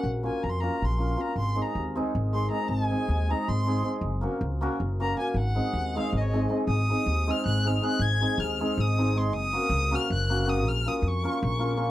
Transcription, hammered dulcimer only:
X:1
M:7/8
L:1/8
Q:1/4=158
K:Abmix
V:1 name="Hammered dulcimer"
z [B,DFB] z [B,DFB] z [B,DFB] [B,DFB] | z [A,CEA] z [A,CEA] z [A,CEA] [A,CEA] | z [A,CEA] z [A,CEA] z [A,CEA] [A,CEA] | z [B,DGB] z [B,DGB] z [B,DGB] [B,DGB] |
z [A,CEA] z [A,CEA] z [A,CEA] [A,CEA] | z [A,CEA] z [A,CEA] z [A,CEA] [A,CEA] | z [A,CEA] z [A,CEA] z [A,CEA] [A,CEA] | z [B,DGB] z [B,DGB] z [B,DGB] [B,DGB] |
z [B,DFB] z [B,DFB] z [B,DFB] [B,DFB] |]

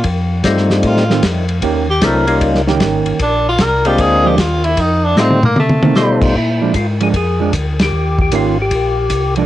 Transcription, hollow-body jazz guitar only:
X:1
M:4/4
L:1/8
Q:"Swing" 1/4=152
K:Fdor
V:1 name="Hollow-body jazz guitar"
z4 z [E,=A,C] z2 | [E,B,_DG] z4 [E,B,DG]3 | z4 z [F,A,D] z2 | z4 z [E,=A,C] z2 |
z [F,A,D] z [F,A,D] z [F,A,D] z2 | z2 [E,B,_DG] z4 [F,A,=D] |]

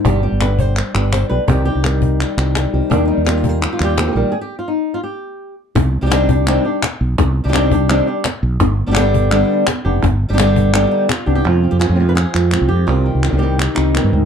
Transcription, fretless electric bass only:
X:1
M:4/4
L:1/16
Q:1/4=168
K:none
V:1 name="Fretless electric bass" clef=bass
G,,,3 G,,,6- G,,, G,,,4 B,,, z | C,,3 C,,6- C,, C,,4 C,, z | _E,,3 E,,6- E,, E,,4 _B,,, z | z16 |
C,,3 C,,8 z3 B,,,2 | C,,3 C,,8 z3 B,,,2 | G,,,3 G,,,8 z3 F,,,2 | G,,,3 G,,,8 z3 C,,2 |
F,,3 F,,2 F,,4- F,, F,,3 C,, F,,2 | C,,3 C,,2 C,,4- C,, C,,3 G,, D,,2 |]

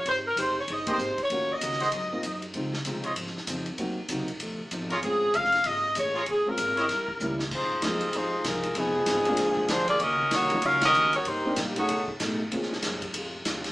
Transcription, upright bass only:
X:1
M:4/4
L:1/8
Q:"Swing" 1/4=193
K:Abmix
V:1 name="Upright bass" clef=bass
A,,,2 F,,,2 =G,,,2 A,,, z | E,,2 D,,2 A,,2 G,,2 | D,2 C,2 A,,2 F,,2 | E,,2 (3D,, C,, B,,, =B,,, z A,,,2 |
B,,,2 F,,,2 A,,,2 =A,,,2 | B,,,2 A,,,2 E,,2 D,,2 | E,,2 F,,2 E,,2 C,,2 | F,,,2 A,,,2 B,,,2 =D,,2 |
(3E,, D,, B,,, C,,2 D,,2 E,,2 | =G,,2 B,,2 =B,,2 =A,,2 | B,,2 G,,2 F,,2 E,,2 |]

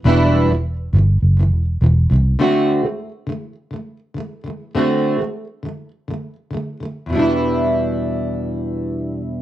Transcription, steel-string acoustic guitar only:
X:1
M:4/4
L:1/16
Q:1/4=102
K:Em
V:1 name="Steel-string acoustic guitar" clef=bass
[E,,B,,E,G,DE]3 [E,,B,,E,]2 z [E,,B,,E,]2 z [E,,B,,E,]2 z [E,,B,,E,]2 [E,,B,,E,]2 | [D,A,CF]3 [D,A,]2 z [D,A,]2 z [D,A,]2 z [D,A,]2 [D,A,]2 | [D,A,CF]3 [D,A,]2 z [D,A,]2 z [D,A,]2 z [D,A,]2 [D,A,]2 | [E,,B,,E,G,DE]16 |]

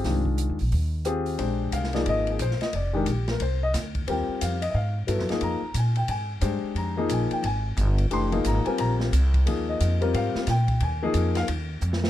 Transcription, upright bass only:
X:1
M:4/4
L:1/8
Q:"Swing" 1/4=178
K:Ablyd
V:1 name="Upright bass" clef=bass
C,,2- (3C,, E,, B,,, E,,4 | [K:Bbmix] B,,,2 C,,2 A,,,2 B,,, z | F,,,2 B,,,2 C,,2 D,,2 | E,, z F,,2 A,,2 (3G,, F,, E,, |
F,, z B,,2 A,,2 G,, z | F,,2 B,,, z A,,,2 G,,,2 | F,,,2 A,,, z B,,,2 C,,2 | E,,2 F,,2 A,, z B,,2 |
E,,2 F,,2 E,,2 F,,2 |]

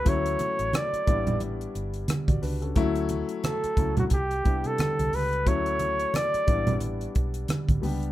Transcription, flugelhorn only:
X:1
M:4/4
L:1/16
Q:"Swing 16ths" 1/4=89
K:D
V:1 name="Flugelhorn"
c4 d4 z8 | z4 A3 F G3 A3 B2 | c4 d4 z8 |]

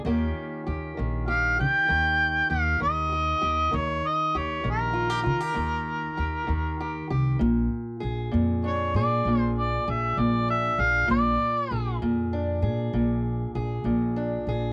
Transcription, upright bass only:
X:1
M:12/8
L:1/8
Q:3/8=65
K:Bbmix
V:1 name="Upright bass" clef=bass
E,, z E,, B,,,2 E, E,,2 E,, E,,2 E,, | E,, z E,, B,,,2 E, E,,2 E,, E,,2 C,, | B,,, z B,,, F,,2 B,, B,,,2 B,,, B,,,2 B,,, | B,,, z B,,, F,,2 B,, B,,,2 B,,, B,,,2 B,,, |]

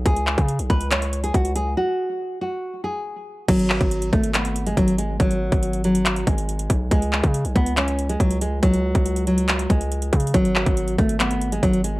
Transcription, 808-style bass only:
X:1
M:4/4
L:1/16
Q:1/4=140
K:G#phr
V:1 name="808-style bass" clef=bass
C,,3 C,2 B,,, C,,6 C,,4 | z16 | G,,,3 G,,,3 G,,,6 G,,,4 | G,,,3 G,,,6- G,,, G,,,4 B,,,2 |
C,,3 C,2 B,,, C,,6 C,,4 | C,,3 C,,6- C,, C,,4 C,2 | G,,,3 G,,,3 G,,,6 G,,,4 |]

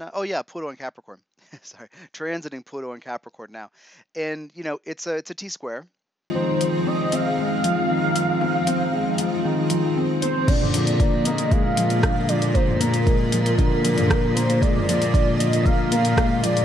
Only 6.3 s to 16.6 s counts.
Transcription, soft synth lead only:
X:1
M:4/4
L:1/8
Q:1/4=116
K:Bbmix
V:1 name="Soft synth lead"
c2 e f4- f- | f6 z c | d3 e f3 d | c B6 c |
d3 e f3 d |]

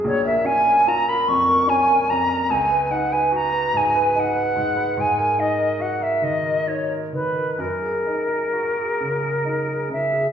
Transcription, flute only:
X:1
M:3/4
L:1/16
Q:1/4=72
K:F#
V:1 name="Flute"
c =e g2 a b c'2 g2 a2 | g2 f g a2 g2 f4 | g2 d2 f =e d2 c2 B2 | A8- A2 =e2 |]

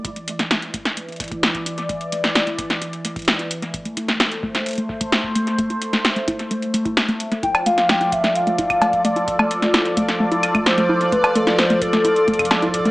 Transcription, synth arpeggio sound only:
X:1
M:4/4
L:1/16
Q:1/4=130
K:Ephr
V:1 name="Synth arpeggio sound"
z A, z A, E z A, z A, E z A, z A, E z | A, z A, E z A, z A, E z A, z A, E z A, | z A, E z A, z A, E z A, z A, E z A, z | A, E z A, z A, E z A, z A, E z A, z A, |
E z A, z A, E z A, z A, E z A, z A, E | z A, z A, E z A, z A, E z A, z A, E z | A, z A, E z A, z A, E z A, z A, E z A, |]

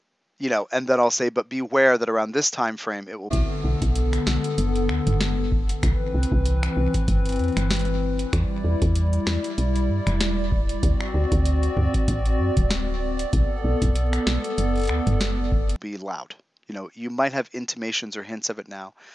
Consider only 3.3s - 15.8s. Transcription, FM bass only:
X:1
M:4/4
L:1/16
Q:"Swing 16ths" 1/4=96
K:Bphr
V:1 name="FM bass" clef=bass
B,,, z B,,, B,,,2 z B,,, z F,,,2 D,, F,,,4 z | C,, z C,, C,,2 z C,, z G,,,2 E,, G,,,4 z | E,, z E,, E,,2 z E,, z B,,,2 G,, E,,,4 z | D,, z D,, D,,2 z D,, z A,,,2 F,, D,,,4 z |
B,,, z B,,, B,,,2 z B,,, z F,,,2 D,, F,,,4 z |]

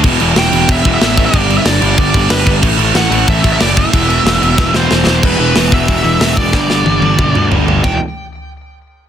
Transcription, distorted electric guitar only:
X:1
M:4/4
L:1/8
Q:1/4=185
K:Em
V:1 name="Distorted electric guitar" clef=bass
[E,,B,,E,] [E,,B,,E,] [E,,B,,E,] [E,,B,,E,] [E,,B,,E,] [E,,B,,E,] [E,,B,,E,] [E,,B,,E,] | [G,,D,G,] [G,,D,G,] [G,,D,G,] [G,,D,G,] [G,,D,G,] [G,,D,G,] [G,,D,G,] [G,,D,G,] | [A,,E,A,] [A,,E,A,] [A,,E,A,] [A,,E,A,] [A,,E,A,] [A,,E,A,] [A,,E,A,] [A,,E,A,] | [E,,B,,E,] [E,,B,,E,] [E,,B,,E,] [E,,B,,E,] [E,,B,,E,] [E,,B,,E,] [E,,B,,E,] [E,,B,,E,] |
[E,,B,,E,] [E,,B,,E,] [E,,B,,E,] [E,,B,,E,] [E,,B,,E,] [E,,B,,E,] [E,,B,,E,] [E,,B,,E,] | [G,,D,G,] [G,,D,G,] [G,,D,G,] [G,,D,G,] [G,,D,G,] [G,,D,G,] [G,,D,G,] [G,,D,G,] | [E,,B,,E,] z6 z |]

